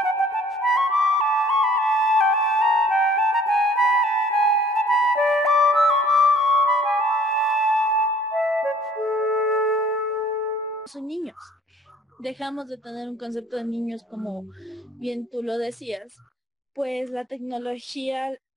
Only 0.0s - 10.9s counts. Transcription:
X:1
M:12/8
L:1/16
Q:3/8=68
K:Amix
V:1 name="Flute"
f g a2 b c' d'2 a2 c' b a3 g a2 _b2 g2 a b | [K:A] g2 b2 a2 g3 a b2 d2 d'2 e' c' d'2 c'2 b g | a8 e2 c2 A8- A2 z2 |]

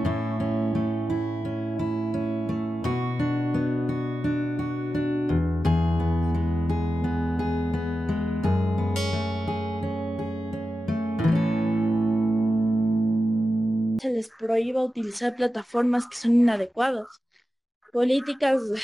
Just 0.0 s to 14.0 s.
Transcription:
X:1
M:4/4
L:1/16
Q:1/4=86
K:A
V:1 name="Steel-string acoustic guitar"
[A,,E]2 C2 A,2 E2 C2 E2 C2 A,2 | [B,,F]2 D2 B,2 F2 D2 F2 D2 E,,2 | [E,,G]2 B,2 G,2 G2 B,2 G2 B,2 G,2 | [F,,G]2 B, C A,2 G2 C2 G2 C2 A,2 |
[A,,E,A,CA]16 |]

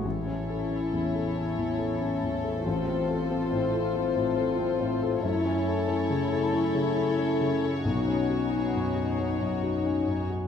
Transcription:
X:1
M:6/8
L:1/16
Q:3/8=46
K:Alyd
V:1 name="Violin section"
c12 | =c12 | c12- | c8- c3 z |]
V:2 name="Violin section"
A12- | A12 | A12 | F8- F3 z |]
V:3 name="Viola section"
E12 | =F12 | E12 | D8- D3 z |]
V:4 name="French horn section"
[CE]12 | [=C=F]12 | [A,E]12 | [CD]8- [CD]2 z2 |]
V:5 name="Grand piano"
A,,, C A C E,, A C E,, A C E,, A | A,,, =C A C A,, A C A,, A C A,, A | F,, C A C C, A C C, A C C, A | B,,, C F C F,, F C F,, F C F,, F |]
V:6 name="Cello section" clef=bass
A,,12- | A,,12 | F,,12 | B,,8- B,,3 z |]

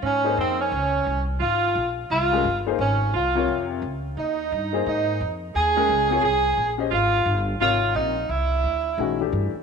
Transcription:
X:1
M:4/4
L:1/8
Q:"Swing" 1/4=174
K:Dblyd
V:1 name="Upright piano"
z [B,EAc]3 z4 | z4 z [A,DGB] z [B,EAc] | z3 [C,FBd]3 z2 | z3 [B,EAc]3 z2 |
z [A,DBg]2 [CFBd] z3 [DGce] | z4 [C,FBd]3 z | z4 [E,A,D_G] [=E,=A,=D=G]2 z |]
V:2 name="Alto saxophone"
D2 C D4 z | F3 z F3 z | D2 F3 z3 | E4 E3 z |
A4 A3 z | F3 z F2 E2 | =E6 z2 |]
V:3 name="Tenor saxophone"
D2 C D4 z | F3 z F3 z | D2 F3 z3 | E4 E3 z |
A4 A3 z | F3 z F2 E2 | =E6 z2 |]
V:4 name="Upright bass" clef=bass
A,,2 F,,2 D,,2 C,,2 | A,,,2 B,,,2 C,,2 G,,,2 | A,,,2 C,,2 F,,2 D,,2 | E,,2 G,,2 A,,2 F,,2 |
E,,2 D,,2 C,,2 B,,,2 | A,,,2 G,,,2 A,,,2 B,,,2 | C,,2 =D,,2 B,,,2 G,, z |]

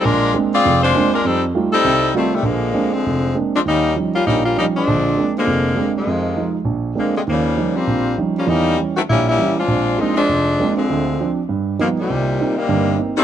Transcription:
X:1
M:4/4
L:1/8
Q:"Swing" 1/4=199
K:Fmix
V:1 name="Saxophone section"
[_A,DFB]2 z [CF_Ad]2 [A,DFc]2 [A,DFB] | [G,CEA] z2 [G,CEA]3 [E,G,A,C] [C,E,G,A,] | [K:Bbmix] [D,F,A,B,]3 [D,F,A,C]3 z [F,A,CD] | [G,B,_DE]2 z [G,B,DF] [G,B,DE] [G,B,DF] [G,B,DE] [F,A,C=D]- |
[F,A,CD]3 [D,F,A,B,]4 [C,E,F,A,]- | [C,E,F,A,]3 z3 [D,F,A,B,] [C,D,F,A,] | [_D,F,G,B,]3 [F,G,B,C]3 z [F,G,B,_D] | [G,B,^CE]2 z [E,=A,=C_G] [=G,B,^C=E] [G,B,CE]2 [_A,=CDF]- |
[A,CDF]2 [F,A,CE] [F,A,CD]4 [D,F,A,C]- | [D,F,A,C]3 z3 [=B,,^D,F,^A,] [^A,,C,D,G,]- | [^A,,C,^D,G,]3 [C,E,G,B,]3 z [E,G,=A,C] |]
V:2 name="Grand piano" clef=bass
B,,,2 [_A,B,CD] z [F,,,F,,]2 [A,B,CD] z | F,,2 [G,A,EF] z [C,,C,]2 [G,A,EF] z | [K:Bbmix] B,,,2 [A,B,CD] z F,,,2 [A,B,CD] z | E,,2 [F,G,_DE] z [B,,,B,,]2 [F,G,DE] z |
[B,,,D,]2 [A,B,CD] z [F,,,F,,]2 [A,B,CD] z | F,,2 [F,A,E] z B,,,2 [A,B,CD] z | E,,2 [F,G,_DE] z B,,,2 [F,G,DE] z | [=E,,=E,]2 [E,G,^C] z [B,,,B,,]2 [E,G,C] z |
B,,,2 [A,B,CD] z F,,,2 [A,B,CD] z | [D,,D,]2 [F,CD] z G,,2 [F,G,=B,^D] z | C,,2 [B,CE] z [G,,,G,,]2 [B,CE] z |]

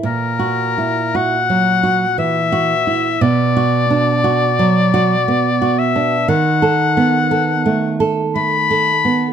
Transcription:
X:1
M:3/4
L:1/16
Q:1/4=58
K:Bm
V:1 name="Oboe"
^A4 f4 e4 | d8- d2 e2 | [K:Bphr] f6- f z b4 |]
V:2 name="Nylon-string guitar"
(3^A,,2 F2 E2 (3F2 F,2 F2 (3E,2 F2 E2 | (3B,,2 F2 D2 (3F2 F,2 F2 (3B,2 F2 D2 | [K:Bphr] (3^D,2 A2 B,2 (3A2 A,2 A2 (3A,2 A2 B,2 |]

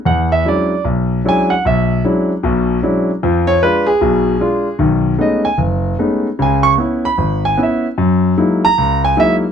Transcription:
X:1
M:4/4
L:1/8
Q:"Swing" 1/4=151
K:E
V:1 name="Grand piano"
f e =d2 z2 g f | e2 z6 | z c _c _A4- A | z2 d g z4 |
g c' z b2 g e z | z3 ^a2 g e z |]
V:2 name="Grand piano"
E,,2 [F,G,C=DE] z B,,,2 [F,G,CDE] z | B,,,2 [F,G,C=DE] z [B,,,B,,]2 [F,G,CDE] z | [=F,,=F,]2 [_A,=D=F] z [_C,,_C,]2 [A,DF] z | [B,,,D,]2 [G,A,B,CD] z F,,,2 [G,A,B,CD] z |
[C,,C,]2 [B,CE] z G,,,2 [B,CE] z | F,,2 [F,G,^A,DE] z C,,2 [F,G,A,DE] z |]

